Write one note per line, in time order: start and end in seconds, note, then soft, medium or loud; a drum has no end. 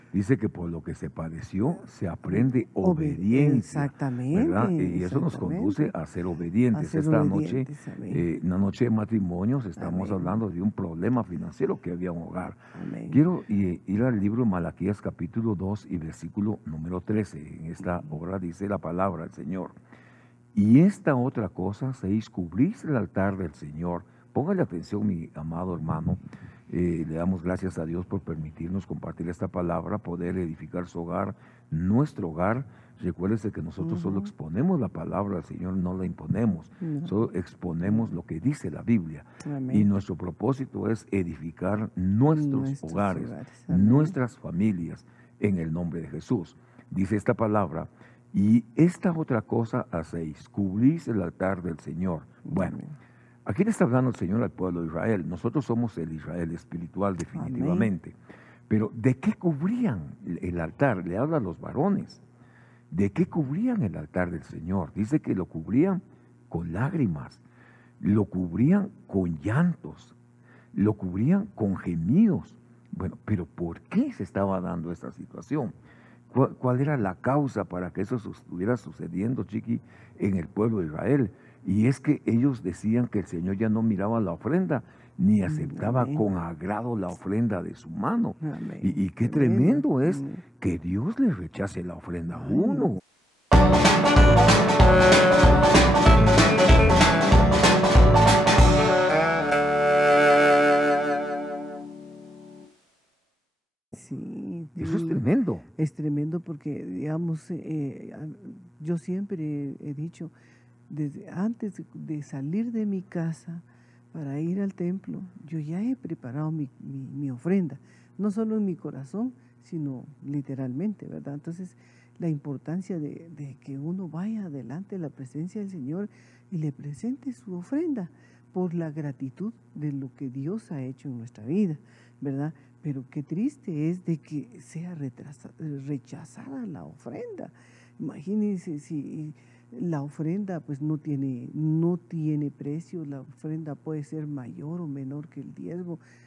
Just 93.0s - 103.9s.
93.52 93.89 D2 medium
93.52 93.72 D3 medium
93.52 93.73 F#3 medium
93.52 93.73 A3 medium
93.52 93.72 D4 loud
93.52 93.71 F#4 loud
93.52 93.64 D5 loud
93.52 93.64 F#5 loud
93.52 93.65 A5 loud
93.52 kick loud
93.52 snare soft
93.72 93.84 A3 soft
93.72 93.84 D4 medium
93.72 93.84 F#4 medium
93.72 93.80 D5 medium
93.72 93.80 F#5 medium
93.72 93.80 A5 medium
93.72 snare soft
93.79 snare soft
93.84 94.04 F#3 medium
93.84 94.05 A3 medium
93.84 94.04 D4 medium
93.84 94.02 F#4 medium
93.84 93.97 D5 medium
93.84 93.97 F#5 medium
93.84 93.97 A5 medium
93.84 snare loud
93.84 hi-hat pedal medium
94.03 94.15 A3 soft
94.03 94.16 D4 medium
94.03 94.15 D4 medium
94.03 94.16 F#4 medium
94.03 94.11 D5 medium
94.03 94.11 F#5 medium
94.03 94.11 A5 medium
94.03 muted upright bass stroke medium
94.03 snare soft
94.15 94.53 A1 medium
94.15 94.36 D3 medium
94.15 94.36 F#3 medium
94.15 94.36 A3 medium
94.15 94.36 D4 medium
94.15 94.34 F#4 medium
94.15 94.28 D5 medium
94.15 94.28 F#5 medium
94.15 94.29 B5 medium
94.15 kick loud
94.15 snare soft
94.36 94.47 A3 soft
94.36 94.47 B3 medium
94.36 94.47 D4 soft
94.36 94.48 F#4 medium
94.36 94.43 D5 medium
94.36 94.43 F#5 medium
94.36 94.44 A5 loud
94.36 snare soft
94.42 snare soft
94.47 94.68 F#3 medium
94.47 94.81 A3 medium
94.47 94.68 A3 medium
94.47 94.68 D4 medium
94.47 94.67 F#4 medium
94.47 94.60 D5 medium
94.47 94.60 F#5 medium
94.47 94.60 B5 loud
94.47 snare loud
94.47 hi-hat pedal medium
94.68 94.79 A3 soft
94.68 94.80 D4 soft
94.68 94.80 F#4 medium
94.68 94.75 D5 medium
94.68 94.75 F#5 medium
94.68 94.75 A5 medium
94.68 muted upright bass stroke medium
94.68 snare soft
94.79 95.16 D2 medium
94.79 95.00 D3 medium
94.79 95.72 F#3 loud
94.79 95.00 F#3 medium
94.79 95.00 A3 medium
94.79 94.99 D4 medium
94.79 94.98 F#4 medium
94.79 94.92 D5 loud
94.79 94.92 F#5 medium
94.79 94.92 A5 loud
94.79 kick loud
94.79 snare soft
94.99 95.11 A3 soft
94.99 95.11 D4 medium
94.99 95.11 F#4 medium
94.99 95.06 D5 medium
94.99 95.07 F#5 medium
94.99 95.07 A5 medium
94.99 snare soft
95.06 snare soft
95.11 95.31 F#3 medium
95.11 95.32 A3 medium
95.11 95.31 D4 medium
95.11 95.30 F#4 medium
95.11 95.23 D5 medium
95.11 95.23 F#5 medium
95.11 95.24 B5 medium
95.11 snare loud
95.11 hi-hat pedal medium
95.31 95.43 A3 medium
95.31 95.43 D4 medium
95.31 95.43 F#4 medium
95.31 95.38 D5 loud
95.31 95.38 F#5 medium
95.31 95.39 B5 loud
95.31 muted upright bass stroke medium
95.31 snare soft
95.38 snare soft
95.43 95.60 C#2 medium
95.43 95.63 D3 medium
95.43 95.63 F#3 medium
95.43 95.63 A3 medium
95.43 95.63 D4 medium
95.43 95.62 F#4 medium
95.43 95.55 D5 medium
95.43 95.55 F#5 medium
95.43 95.55 A5 loud
95.43 kick loud
95.43 snare soft
95.63 95.74 A3 medium
95.63 95.75 D4 medium
95.63 95.74 F#4 medium
95.63 95.70 D5 loud
95.63 95.70 F#5 loud
95.63 95.70 A5 loud
95.63 muted upright bass stroke medium
95.63 snare soft
95.69 snare soft
95.74 95.92 B1 medium
95.74 95.94 F#3 medium
95.74 95.95 A3 medium
95.74 95.95 D4 medium
95.74 95.94 F#4 medium
95.74 95.86 D5 loud
95.74 95.86 F#5 loud
95.74 95.87 B5 loud
95.74 snare loud
95.74 hi-hat pedal medium
95.94 96.06 A3 medium
95.94 96.07 D4 medium
95.94 96.06 F#4 medium
95.94 96.01 D5 loud
95.94 96.01 F#5 medium
95.94 96.02 A5 loud
95.94 snare soft
96.01 snare soft
96.05 96.42 A1 medium
96.05 96.26 A2 medium
96.05 96.26 E3 medium
96.05 96.26 G3 medium
96.05 96.26 A3 medium
96.05 96.25 C#4 loud
96.05 96.16 E4 loud
96.05 96.24 A4 medium
96.05 96.18 C#5 loud
96.05 96.18 E5 medium
96.05 96.18 A5 loud
96.05 kick loud
96.05 snare soft
96.16 96.26 A3 medium
96.25 96.39 F#3 medium
96.25 96.36 G3 soft
96.25 96.37 A3 soft
96.25 96.38 C#4 medium
96.25 96.37 A4 medium
96.25 96.33 C#5 medium
96.25 96.33 E5 medium
96.25 96.33 A5 medium
96.25 snare soft
96.32 snare soft
96.37 96.58 G3 medium
96.37 96.58 A3 medium
96.37 96.57 C#4 medium
96.37 96.47 E4 medium
96.37 96.56 A4 medium
96.37 96.49 C#5 medium
96.37 96.49 E5 medium
96.37 96.50 F#5 medium
96.37 snare loud
96.37 hi-hat pedal medium
96.48 96.57 A3 medium
96.57 96.67 F#3 loud
96.57 96.69 G3 soft
96.57 96.69 A3 medium
96.57 96.70 C#4 medium
96.57 96.69 A4 medium
96.57 96.64 C#5 medium
96.57 96.64 E5 medium
96.57 96.64 A5 medium
96.57 muted upright bass stroke medium
96.57 snare soft
96.63 snare soft
96.68 97.05 E1 loud
96.68 96.89 A2 medium
96.68 96.89 E3 medium
96.68 96.90 G3 medium
96.68 96.89 A3 medium
96.68 96.88 C#4 medium
96.68 96.78 E4 medium
96.68 96.88 A4 medium
96.68 96.81 C#5 medium
96.68 96.81 E5 medium
96.68 96.81 A5 medium
96.68 kick loud
96.68 snare soft
96.78 96.91 A3 medium
96.89 96.99 F#3 medium
96.89 96.99 G3 soft
96.89 96.99 A3 soft
96.89 97.00 C#4 medium
96.89 97.00 A4 medium
96.89 96.96 C#5 loud
96.89 96.96 E5 medium
96.89 96.96 A5 loud
96.89 snare soft
96.95 snare soft
97.00 97.31 E3 medium
97.00 97.20 G3 medium
97.00 97.21 A3 medium
97.00 97.20 C#4 medium
97.00 97.19 A4 medium
97.00 97.12 C#5 loud
97.00 97.13 E5 medium
97.00 97.13 A5 loud
97.00 snare loud
97.00 hi-hat pedal medium
97.20 97.33 G3 soft
97.20 97.32 A3 medium
97.20 97.32 C#4 medium
97.20 97.32 A4 medium
97.20 97.27 C#5 medium
97.20 97.27 E5 medium
97.20 97.28 F#5 medium
97.20 muted upright bass stroke medium
97.20 snare soft
97.26 snare soft
97.31 97.68 D2 medium
97.31 97.52 D3 medium
97.31 97.52 F#3 medium
97.31 97.53 A3 medium
97.31 97.53 F#4 medium
97.31 97.51 A4 medium
97.31 97.44 D5 loud
97.31 97.44 F#5 medium
97.31 97.44 A5 loud
97.31 kick loud
97.31 snare soft
97.51 97.63 A3 medium
97.51 97.64 F#4 medium
97.51 97.64 A4 medium
97.51 97.59 D5 medium
97.51 97.59 F#5 medium
97.51 97.59 B5 medium
97.51 snare soft
97.58 snare soft
97.63 97.83 F#3 medium
97.63 97.84 A3 medium
97.63 97.84 F#4 medium
97.63 97.82 A4 medium
97.63 97.75 D5 medium
97.63 97.75 F#5 medium
97.63 97.76 A5 medium
97.63 snare loud
97.63 hi-hat pedal medium
97.83 97.95 A3 medium
97.83 97.95 F#4 medium
97.83 97.95 A4 medium
97.83 97.90 D5 loud
97.83 97.91 F#5 medium
97.83 97.91 B5 loud
97.83 muted upright bass stroke medium
97.83 snare soft
97.90 snare soft
97.95 98.31 A1 medium
97.95 98.15 D3 medium
97.95 98.15 F#3 medium
97.95 98.15 A3 medium
97.95 98.15 F#4 loud
97.95 98.14 A4 medium
97.95 98.07 D5 medium
97.95 98.07 F#5 medium
97.95 98.07 B5 loud
97.95 kick loud
97.95 snare soft
98.14 98.26 A3 soft
98.14 98.26 F#4 medium
98.14 98.27 A4 medium
98.14 98.22 D5 loud
98.14 98.22 F#5 loud
98.14 98.22 A5 loud
98.14 snare soft
98.21 snare soft
98.26 98.46 F#3 medium
98.26 98.47 A3 medium
98.26 98.46 F#4 medium
98.26 98.45 A4 medium
98.26 98.38 D5 loud
98.26 98.38 F#5 loud
98.26 98.39 A5 loud
98.26 snare medium
98.26 hi-hat pedal medium
98.46 98.58 A3 medium
98.46 98.58 F#4 medium
98.46 98.58 A4 medium
98.46 98.53 D5 medium
98.46 98.53 F#5 medium
98.46 98.54 A5 loud
98.46 muted upright bass stroke medium
98.46 snare medium
98.56 102.58 D2 medium
98.56 102.60 D3 medium
98.56 102.61 F#3 medium
98.56 102.62 A3 medium
98.56 102.57 D5 medium
98.56 102.57 F#5 medium
98.56 kick loud
98.56 crash loud
98.60 102.63 D4 medium
98.60 102.64 F#4 medium
98.60 102.59 A5 medium
98.78 98.90 A3 medium
98.89 99.09 F#3 medium
99.09 99.42 E3 medium
99.41 99.51 D3 medium
99.52 101.87 D3 loud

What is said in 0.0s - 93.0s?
dice que por lo que se padeció, se aprende Obedi- obediencia. Exactamente. ¿verdad? Y eso nos conduce a ser obedientes. A ser Esta obedientes, noche, eh, una noche de matrimonios, estamos Amén. hablando de un problema financiero que había un hogar. Amén. Quiero eh, ir al libro de Malaquías capítulo 2 y versículo número 13. En esta obra dice la palabra del Señor. Y esta otra cosa, seis, cubrís el altar del Señor. Póngale atención, mi amado hermano. Eh, le damos gracias a Dios por permitirnos compartir esta palabra, poder edificar su hogar, nuestro hogar. Recuérdese que nosotros solo exponemos la palabra del Señor, no la imponemos. Solo exponemos lo que dice la Biblia. Amén. Y nuestro propósito es edificar nuestros, Nuestros hogares, nuestras familias, en el nombre de Jesús. Dice esta palabra, y esta otra cosa hacéis, cubrís el altar del Señor. Bueno, Amén. Aquí le está hablando el Señor al pueblo de Israel. Nosotros somos el Israel espiritual definitivamente. Pero ¿de qué cubrían el altar? Le habla a los varones. ¿De qué cubrían el altar del Señor? Dice que lo cubrían con lágrimas, lo cubrían con llantos, lo cubrían con gemidos. Bueno, pero ¿por qué se estaba dando esta situación? ¿Cuál, cuál era la causa para que eso estuviera sucediendo, Chiqui, en el pueblo de Israel? Y es que ellos decían que el Señor ya no miraba la ofrenda, ni aceptaba amén. con agrado la ofrenda de su mano. Y, y qué Tremendo. tremendo es que Dios le rechace la ofrenda a uno.